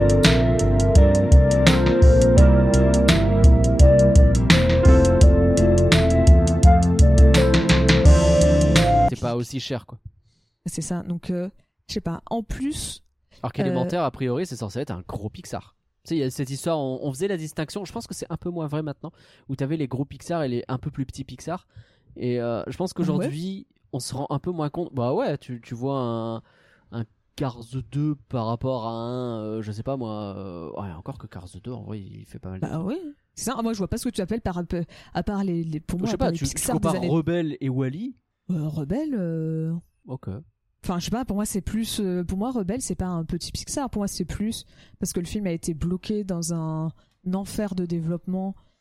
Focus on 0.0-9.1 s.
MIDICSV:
0, 0, Header, 1, 7, 480
1, 0, Start_track
1, 0, Tempo, 710059
1, 1603, Time_signature, 4, 2, 24, 8
1, 6141, End_track
2, 0, Start_track
2, 0, Title_t, "Soft synth lead"
2, 0, Program_c, 0, 80
2, 0, Note_on_c, 0, 74, 86
2, 165, Note_on_c, 0, 76, 92
2, 175, Note_off_c, 0, 74, 0
2, 655, Note_on_c, 0, 74, 95
2, 665, Note_off_c, 0, 76, 0
2, 883, Note_off_c, 0, 74, 0
2, 887, Note_on_c, 0, 74, 90
2, 1126, Note_on_c, 0, 72, 96
2, 1136, Note_off_c, 0, 74, 0
2, 1601, Note_on_c, 0, 74, 92
2, 1611, Note_off_c, 0, 72, 0
2, 2082, Note_off_c, 0, 74, 0
2, 2085, Note_on_c, 0, 76, 98
2, 2537, Note_off_c, 0, 76, 0
2, 2567, Note_on_c, 0, 74, 97
2, 2788, Note_off_c, 0, 74, 0
2, 2819, Note_on_c, 0, 74, 88
2, 2914, Note_off_c, 0, 74, 0
2, 3050, Note_on_c, 0, 72, 91
2, 3536, Note_on_c, 0, 74, 94
2, 3546, Note_off_c, 0, 72, 0
2, 4009, Note_off_c, 0, 74, 0
2, 4017, Note_on_c, 0, 76, 102
2, 4463, Note_off_c, 0, 76, 0
2, 4490, Note_on_c, 0, 77, 111
2, 4584, Note_off_c, 0, 77, 0
2, 4741, Note_on_c, 0, 74, 94
2, 4984, Note_on_c, 0, 72, 93
2, 4995, Note_off_c, 0, 74, 0
2, 5441, Note_off_c, 0, 72, 0
2, 5445, Note_on_c, 0, 74, 91
2, 5934, Note_on_c, 0, 77, 102
2, 5944, Note_off_c, 0, 74, 0
2, 6141, Note_off_c, 0, 77, 0
2, 6141, End_track
3, 0, Start_track
3, 0, Title_t, "Synth keys"
3, 0, Program_c, 1, 88
3, 0, Control_c, 1, 64, 127
3, 0, Note_on_c, 1, 60, 61
3, 0, Note_on_c, 1, 65, 65
3, 0, Note_on_c, 1, 69, 68
3, 0, Note_on_c, 1, 70, 68
3, 1088, Note_off_c, 1, 69, 0
3, 1093, Note_off_c, 1, 60, 0
3, 1099, Note_off_c, 1, 65, 0
3, 1104, Note_off_c, 1, 70, 0
3, 1121, Note_on_c, 1, 69, 49
3, 1126, Note_on_c, 1, 60, 44
3, 1132, Note_on_c, 1, 65, 44
3, 1136, Note_on_c, 1, 70, 54
3, 1591, Note_on_c, 1, 55, 69
3, 1594, Note_off_c, 1, 60, 0
3, 1602, Note_off_c, 1, 69, 0
3, 1602, Note_on_c, 1, 60, 65
3, 1608, Note_off_c, 1, 65, 0
3, 1609, Note_off_c, 1, 70, 0
3, 1613, Control_c, 1, 64, 0
3, 1615, Note_on_c, 1, 64, 61
3, 1625, Note_on_c, 1, 70, 72
3, 1732, Control_c, 1, 64, 127
3, 3250, Note_off_c, 1, 55, 0
3, 3255, Note_off_c, 1, 60, 0
3, 3262, Note_off_c, 1, 64, 0
3, 3263, Note_on_c, 1, 65, 67
3, 3267, Note_off_c, 1, 70, 0
3, 3276, Note_on_c, 1, 60, 60
3, 3293, Control_c, 1, 64, 0
3, 3299, Note_on_c, 1, 69, 75
3, 3396, Control_c, 1, 64, 127
3, 4926, Note_off_c, 1, 65, 0
3, 4932, Note_off_c, 1, 60, 0
3, 4944, Note_off_c, 1, 69, 0
3, 4957, Note_on_c, 1, 53, 46
3, 4961, Note_on_c, 1, 60, 43
3, 4967, Note_on_c, 1, 64, 44
3, 4971, Note_on_c, 1, 69, 50
3, 5421, Note_off_c, 1, 53, 0
3, 5429, Note_on_c, 1, 53, 68
3, 5442, Note_off_c, 1, 60, 0
3, 5442, Note_on_c, 1, 62, 60
3, 5445, Note_off_c, 1, 64, 0
3, 5447, Note_off_c, 1, 69, 0
3, 5451, Note_on_c, 1, 52, 63
3, 5452, Control_c, 1, 64, 0
3, 5461, Note_on_c, 1, 72, 76
3, 5557, Control_c, 1, 64, 127
3, 6141, Note_off_c, 1, 52, 0
3, 6141, Note_off_c, 1, 53, 0
3, 6141, Note_off_c, 1, 62, 0
3, 6141, Note_off_c, 1, 72, 0
3, 6141, End_track
4, 0, Start_track
4, 0, Title_t, "Clean electric guitar"
4, 0, Program_c, 2, 27
4, 0, Note_on_c, 2, 53, 58
4, 0, Note_on_c, 2, 60, 55
4, 0, Note_on_c, 2, 62, 60
4, 0, Note_on_c, 2, 70, 68
4, 283, Note_off_c, 2, 70, 0
4, 290, Note_off_c, 2, 53, 0
4, 291, Note_on_c, 2, 70, 51
4, 296, Note_off_c, 2, 60, 0
4, 298, Note_off_c, 2, 62, 0
4, 306, Note_on_c, 2, 62, 49
4, 311, Note_on_c, 2, 60, 46
4, 318, Note_on_c, 2, 53, 46
4, 630, Note_off_c, 2, 53, 0
4, 638, Note_on_c, 2, 53, 63
4, 641, Note_off_c, 2, 70, 0
4, 642, Note_off_c, 2, 60, 0
4, 646, Note_off_c, 2, 62, 0
4, 651, Note_on_c, 2, 60, 62
4, 654, Note_on_c, 2, 62, 64
4, 664, Note_on_c, 2, 70, 64
4, 1004, Note_off_c, 2, 70, 0
4, 1012, Note_on_c, 2, 70, 55
4, 1013, Note_off_c, 2, 53, 0
4, 1016, Note_off_c, 2, 62, 0
4, 1019, Note_off_c, 2, 60, 0
4, 1024, Note_on_c, 2, 62, 47
4, 1032, Note_on_c, 2, 60, 43
4, 1038, Note_on_c, 2, 53, 46
4, 1248, Note_off_c, 2, 70, 0
4, 1256, Note_off_c, 2, 62, 0
4, 1256, Note_on_c, 2, 70, 59
4, 1263, Note_off_c, 2, 60, 0
4, 1265, Note_on_c, 2, 62, 53
4, 1267, Note_off_c, 2, 53, 0
4, 1275, Note_on_c, 2, 60, 48
4, 1280, Note_on_c, 2, 53, 45
4, 1600, Note_on_c, 2, 48, 80
4, 1601, Note_off_c, 2, 53, 0
4, 1604, Note_off_c, 2, 70, 0
4, 1604, Note_on_c, 2, 55, 87
4, 1606, Note_off_c, 2, 60, 0
4, 1608, Note_off_c, 2, 62, 0
4, 1609, Note_on_c, 2, 58, 84
4, 1614, Note_on_c, 2, 64, 94
4, 1839, Note_off_c, 2, 48, 0
4, 1844, Note_off_c, 2, 55, 0
4, 1846, Note_off_c, 2, 58, 0
4, 1847, Note_on_c, 2, 48, 62
4, 1849, Note_off_c, 2, 64, 0
4, 1858, Note_on_c, 2, 55, 64
4, 1865, Note_on_c, 2, 58, 59
4, 1873, Note_on_c, 2, 64, 70
4, 2207, Note_off_c, 2, 64, 0
4, 2215, Note_on_c, 2, 64, 53
4, 2217, Note_off_c, 2, 48, 0
4, 2219, Note_off_c, 2, 58, 0
4, 2223, Note_off_c, 2, 55, 0
4, 2227, Note_on_c, 2, 58, 47
4, 2238, Note_on_c, 2, 55, 42
4, 2561, Note_on_c, 2, 48, 56
4, 2563, Note_off_c, 2, 64, 0
4, 2565, Note_off_c, 2, 55, 0
4, 2569, Note_off_c, 2, 58, 0
4, 2573, Note_on_c, 2, 55, 58
4, 2585, Note_on_c, 2, 58, 60
4, 2589, Note_on_c, 2, 64, 64
4, 2930, Note_off_c, 2, 64, 0
4, 2934, Note_off_c, 2, 48, 0
4, 2938, Note_on_c, 2, 64, 52
4, 2940, Note_off_c, 2, 55, 0
4, 2942, Note_off_c, 2, 58, 0
4, 2951, Note_on_c, 2, 58, 49
4, 2960, Note_on_c, 2, 55, 47
4, 3173, Note_off_c, 2, 64, 0
4, 3181, Note_on_c, 2, 64, 55
4, 3183, Note_off_c, 2, 58, 0
4, 3187, Note_off_c, 2, 55, 0
4, 3194, Note_on_c, 2, 58, 52
4, 3204, Note_on_c, 2, 55, 46
4, 3286, Note_off_c, 2, 64, 0
4, 3288, Note_on_c, 2, 53, 68
4, 3290, Note_off_c, 2, 55, 0
4, 3292, Note_off_c, 2, 58, 0
4, 3293, Note_on_c, 2, 57, 77
4, 3302, Note_on_c, 2, 60, 81
4, 3306, Note_on_c, 2, 64, 79
4, 3757, Note_off_c, 2, 53, 0
4, 3760, Note_on_c, 2, 53, 59
4, 3766, Note_off_c, 2, 57, 0
4, 3768, Note_on_c, 2, 57, 65
4, 3777, Note_off_c, 2, 60, 0
4, 3779, Note_off_c, 2, 64, 0
4, 3780, Note_on_c, 2, 60, 62
4, 3782, Note_on_c, 2, 64, 70
4, 4124, Note_off_c, 2, 64, 0
4, 4132, Note_on_c, 2, 64, 55
4, 4133, Note_off_c, 2, 53, 0
4, 4138, Note_off_c, 2, 57, 0
4, 4138, Note_off_c, 2, 60, 0
4, 4146, Note_on_c, 2, 60, 46
4, 4158, Note_on_c, 2, 57, 42
4, 4478, Note_on_c, 2, 53, 58
4, 4481, Note_off_c, 2, 64, 0
4, 4482, Note_off_c, 2, 57, 0
4, 4489, Note_off_c, 2, 60, 0
4, 4490, Note_on_c, 2, 57, 57
4, 4498, Note_on_c, 2, 60, 60
4, 4849, Note_on_c, 2, 64, 54
4, 4852, Note_off_c, 2, 53, 0
4, 4856, Note_off_c, 2, 60, 0
4, 4858, Note_off_c, 2, 57, 0
4, 4864, Note_on_c, 2, 60, 48
4, 4878, Note_on_c, 2, 57, 42
4, 5080, Note_off_c, 2, 64, 0
4, 5088, Note_on_c, 2, 64, 60
4, 5093, Note_off_c, 2, 60, 0
4, 5101, Note_on_c, 2, 60, 49
4, 5106, Note_off_c, 2, 57, 0
4, 5114, Note_on_c, 2, 57, 42
4, 5439, Note_off_c, 2, 64, 0
4, 5443, Note_off_c, 2, 57, 0
4, 5446, Note_off_c, 2, 60, 0
4, 5446, Note_on_c, 2, 50, 79
4, 5446, Note_on_c, 2, 53, 85
4, 5456, Note_on_c, 2, 60, 79
4, 5458, Note_on_c, 2, 64, 84
4, 5677, Note_off_c, 2, 50, 0
4, 5684, Note_off_c, 2, 53, 0
4, 5685, Note_on_c, 2, 50, 56
4, 5689, Note_off_c, 2, 60, 0
4, 5690, Note_off_c, 2, 64, 0
4, 5695, Note_on_c, 2, 53, 60
4, 5705, Note_on_c, 2, 60, 61
4, 5713, Note_on_c, 2, 64, 67
4, 6056, Note_off_c, 2, 50, 0
4, 6061, Note_off_c, 2, 53, 0
4, 6066, Note_off_c, 2, 60, 0
4, 6069, Note_off_c, 2, 64, 0
4, 6077, Note_on_c, 2, 60, 47
4, 6088, Note_on_c, 2, 53, 42
4, 6141, Note_off_c, 2, 53, 0
4, 6141, Note_off_c, 2, 60, 0
4, 6141, End_track
5, 0, Start_track
5, 0, Title_t, "Ambient pad"
5, 0, Program_c, 3, 92
5, 0, Note_on_c, 3, 48, 82
5, 0, Note_on_c, 3, 55, 68
5, 0, Note_on_c, 3, 58, 71
5, 0, Note_on_c, 3, 65, 86
5, 1579, Note_off_c, 3, 55, 0
5, 1582, Note_off_c, 3, 65, 0
5, 1602, Note_on_c, 3, 64, 86
5, 3251, Note_off_c, 3, 48, 0
5, 3252, Note_off_c, 3, 58, 0
5, 3265, Note_off_c, 3, 64, 0
5, 3290, Note_on_c, 3, 69, 88
5, 3292, Note_on_c, 3, 48, 81
5, 3295, Note_on_c, 3, 57, 76
5, 5424, Note_off_c, 3, 69, 0
5, 5426, Note_off_c, 3, 48, 0
5, 5427, Note_off_c, 3, 57, 0
5, 5453, Note_on_c, 3, 48, 73
5, 5455, Note_on_c, 3, 50, 73
5, 5458, Note_on_c, 3, 62, 87
5, 6141, Note_off_c, 3, 48, 0
5, 6141, Note_off_c, 3, 50, 0
5, 6141, Note_off_c, 3, 62, 0
5, 6141, End_track
6, 0, Start_track
6, 0, Title_t, "Fretless electric bass"
6, 0, Program_c, 4, 35
6, 0, Note_on_c, 4, 31, 93
6, 119, Note_off_c, 4, 31, 0
6, 171, Note_on_c, 4, 34, 94
6, 360, Note_off_c, 4, 34, 0
6, 411, Note_on_c, 4, 31, 89
6, 600, Note_off_c, 4, 31, 0
6, 648, Note_on_c, 4, 43, 100
6, 838, Note_off_c, 4, 43, 0
6, 890, Note_on_c, 4, 36, 86
6, 1271, Note_off_c, 4, 36, 0
6, 1369, Note_on_c, 4, 34, 91
6, 1606, Note_off_c, 4, 34, 0
6, 1606, Note_on_c, 4, 36, 107
6, 1797, Note_off_c, 4, 36, 0
6, 1847, Note_on_c, 4, 36, 97
6, 2089, Note_on_c, 4, 31, 83
6, 2099, Note_off_c, 4, 36, 0
6, 2324, Note_off_c, 4, 31, 0
6, 2324, Note_on_c, 4, 34, 96
6, 2516, Note_off_c, 4, 34, 0
6, 2566, Note_on_c, 4, 36, 90
6, 2757, Note_off_c, 4, 36, 0
6, 2811, Note_on_c, 4, 34, 81
6, 3000, Note_off_c, 4, 34, 0
6, 3040, Note_on_c, 4, 28, 94
6, 3233, Note_off_c, 4, 28, 0
6, 3284, Note_on_c, 4, 29, 88
6, 3475, Note_off_c, 4, 29, 0
6, 3524, Note_on_c, 4, 29, 100
6, 3716, Note_off_c, 4, 29, 0
6, 3768, Note_on_c, 4, 29, 99
6, 3958, Note_off_c, 4, 29, 0
6, 4003, Note_on_c, 4, 28, 93
6, 4195, Note_off_c, 4, 28, 0
6, 4243, Note_on_c, 4, 40, 97
6, 4435, Note_off_c, 4, 40, 0
6, 4487, Note_on_c, 4, 41, 100
6, 4677, Note_off_c, 4, 41, 0
6, 4731, Note_on_c, 4, 36, 85
6, 5111, Note_off_c, 4, 36, 0
6, 5205, Note_on_c, 4, 36, 84
6, 5396, Note_off_c, 4, 36, 0
6, 5445, Note_on_c, 4, 38, 104
6, 5636, Note_off_c, 4, 38, 0
6, 5684, Note_on_c, 4, 38, 96
6, 5927, Note_off_c, 4, 38, 0
6, 5927, Note_on_c, 4, 33, 90
6, 6117, Note_off_c, 4, 33, 0
6, 6141, End_track
7, 0, Start_track
7, 0, Title_t, "Drums"
7, 64, Note_on_c, 9, 42, 50
7, 132, Note_off_c, 9, 42, 0
7, 157, Note_on_c, 9, 54, 89
7, 166, Note_on_c, 9, 38, 106
7, 166, Note_on_c, 9, 42, 91
7, 225, Note_off_c, 9, 54, 0
7, 234, Note_off_c, 9, 38, 0
7, 234, Note_off_c, 9, 42, 0
7, 401, Note_on_c, 9, 42, 73
7, 469, Note_off_c, 9, 42, 0
7, 539, Note_on_c, 9, 42, 47
7, 606, Note_off_c, 9, 42, 0
7, 645, Note_on_c, 9, 42, 81
7, 646, Note_on_c, 9, 36, 86
7, 712, Note_off_c, 9, 42, 0
7, 714, Note_off_c, 9, 36, 0
7, 776, Note_on_c, 9, 42, 35
7, 843, Note_off_c, 9, 42, 0
7, 891, Note_on_c, 9, 36, 90
7, 892, Note_on_c, 9, 42, 76
7, 958, Note_off_c, 9, 36, 0
7, 959, Note_off_c, 9, 42, 0
7, 1022, Note_on_c, 9, 42, 50
7, 1089, Note_off_c, 9, 42, 0
7, 1126, Note_on_c, 9, 38, 111
7, 1126, Note_on_c, 9, 54, 84
7, 1129, Note_on_c, 9, 42, 76
7, 1194, Note_off_c, 9, 38, 0
7, 1194, Note_off_c, 9, 54, 0
7, 1196, Note_off_c, 9, 42, 0
7, 1259, Note_on_c, 9, 38, 35
7, 1327, Note_off_c, 9, 38, 0
7, 1366, Note_on_c, 9, 36, 95
7, 1367, Note_on_c, 9, 46, 51
7, 1434, Note_off_c, 9, 36, 0
7, 1435, Note_off_c, 9, 46, 0
7, 1497, Note_on_c, 9, 42, 55
7, 1565, Note_off_c, 9, 42, 0
7, 1606, Note_on_c, 9, 36, 104
7, 1608, Note_on_c, 9, 42, 100
7, 1673, Note_off_c, 9, 36, 0
7, 1676, Note_off_c, 9, 42, 0
7, 1850, Note_on_c, 9, 42, 81
7, 1918, Note_off_c, 9, 42, 0
7, 1986, Note_on_c, 9, 42, 54
7, 2054, Note_off_c, 9, 42, 0
7, 2083, Note_on_c, 9, 54, 86
7, 2087, Note_on_c, 9, 38, 103
7, 2087, Note_on_c, 9, 42, 85
7, 2150, Note_off_c, 9, 54, 0
7, 2154, Note_off_c, 9, 38, 0
7, 2155, Note_off_c, 9, 42, 0
7, 2324, Note_on_c, 9, 36, 108
7, 2325, Note_on_c, 9, 42, 75
7, 2391, Note_off_c, 9, 36, 0
7, 2393, Note_off_c, 9, 42, 0
7, 2462, Note_on_c, 9, 42, 46
7, 2530, Note_off_c, 9, 42, 0
7, 2565, Note_on_c, 9, 42, 83
7, 2567, Note_on_c, 9, 36, 88
7, 2633, Note_off_c, 9, 42, 0
7, 2635, Note_off_c, 9, 36, 0
7, 2699, Note_on_c, 9, 42, 36
7, 2766, Note_off_c, 9, 42, 0
7, 2809, Note_on_c, 9, 42, 72
7, 2810, Note_on_c, 9, 36, 92
7, 2876, Note_off_c, 9, 42, 0
7, 2878, Note_off_c, 9, 36, 0
7, 2940, Note_on_c, 9, 42, 46
7, 3007, Note_off_c, 9, 42, 0
7, 3042, Note_on_c, 9, 38, 108
7, 3044, Note_on_c, 9, 42, 72
7, 3052, Note_on_c, 9, 54, 85
7, 3109, Note_off_c, 9, 38, 0
7, 3112, Note_off_c, 9, 42, 0
7, 3119, Note_off_c, 9, 54, 0
7, 3174, Note_on_c, 9, 38, 37
7, 3241, Note_off_c, 9, 38, 0
7, 3278, Note_on_c, 9, 46, 48
7, 3284, Note_on_c, 9, 36, 94
7, 3346, Note_off_c, 9, 46, 0
7, 3351, Note_off_c, 9, 36, 0
7, 3412, Note_on_c, 9, 42, 56
7, 3480, Note_off_c, 9, 42, 0
7, 3524, Note_on_c, 9, 36, 98
7, 3524, Note_on_c, 9, 42, 100
7, 3591, Note_off_c, 9, 42, 0
7, 3592, Note_off_c, 9, 36, 0
7, 3768, Note_on_c, 9, 42, 74
7, 3835, Note_off_c, 9, 42, 0
7, 3906, Note_on_c, 9, 42, 51
7, 3974, Note_off_c, 9, 42, 0
7, 4001, Note_on_c, 9, 38, 108
7, 4001, Note_on_c, 9, 42, 89
7, 4005, Note_on_c, 9, 54, 88
7, 4068, Note_off_c, 9, 38, 0
7, 4069, Note_off_c, 9, 42, 0
7, 4072, Note_off_c, 9, 54, 0
7, 4126, Note_on_c, 9, 42, 33
7, 4194, Note_off_c, 9, 42, 0
7, 4239, Note_on_c, 9, 42, 75
7, 4241, Note_on_c, 9, 36, 102
7, 4306, Note_off_c, 9, 42, 0
7, 4308, Note_off_c, 9, 36, 0
7, 4377, Note_on_c, 9, 42, 50
7, 4444, Note_off_c, 9, 42, 0
7, 4483, Note_on_c, 9, 42, 79
7, 4485, Note_on_c, 9, 36, 93
7, 4550, Note_off_c, 9, 42, 0
7, 4553, Note_off_c, 9, 36, 0
7, 4615, Note_on_c, 9, 42, 35
7, 4682, Note_off_c, 9, 42, 0
7, 4725, Note_on_c, 9, 42, 74
7, 4728, Note_on_c, 9, 36, 94
7, 4793, Note_off_c, 9, 42, 0
7, 4795, Note_off_c, 9, 36, 0
7, 4853, Note_on_c, 9, 42, 48
7, 4857, Note_on_c, 9, 36, 78
7, 4921, Note_off_c, 9, 42, 0
7, 4924, Note_off_c, 9, 36, 0
7, 4964, Note_on_c, 9, 38, 56
7, 4964, Note_on_c, 9, 42, 73
7, 4968, Note_on_c, 9, 54, 82
7, 5031, Note_off_c, 9, 38, 0
7, 5032, Note_off_c, 9, 42, 0
7, 5036, Note_off_c, 9, 54, 0
7, 5096, Note_on_c, 9, 38, 70
7, 5096, Note_on_c, 9, 42, 39
7, 5163, Note_off_c, 9, 42, 0
7, 5164, Note_off_c, 9, 38, 0
7, 5199, Note_on_c, 9, 42, 67
7, 5201, Note_on_c, 9, 38, 84
7, 5266, Note_off_c, 9, 42, 0
7, 5269, Note_off_c, 9, 38, 0
7, 5330, Note_on_c, 9, 42, 57
7, 5334, Note_on_c, 9, 38, 89
7, 5398, Note_off_c, 9, 42, 0
7, 5402, Note_off_c, 9, 38, 0
7, 5444, Note_on_c, 9, 36, 97
7, 5445, Note_on_c, 9, 49, 75
7, 5511, Note_off_c, 9, 36, 0
7, 5512, Note_off_c, 9, 49, 0
7, 5688, Note_on_c, 9, 42, 80
7, 5756, Note_off_c, 9, 42, 0
7, 5822, Note_on_c, 9, 42, 54
7, 5889, Note_off_c, 9, 42, 0
7, 5920, Note_on_c, 9, 38, 99
7, 5920, Note_on_c, 9, 42, 92
7, 5923, Note_on_c, 9, 54, 91
7, 5987, Note_off_c, 9, 38, 0
7, 5988, Note_off_c, 9, 42, 0
7, 5991, Note_off_c, 9, 54, 0
7, 6141, End_track
0, 0, End_of_file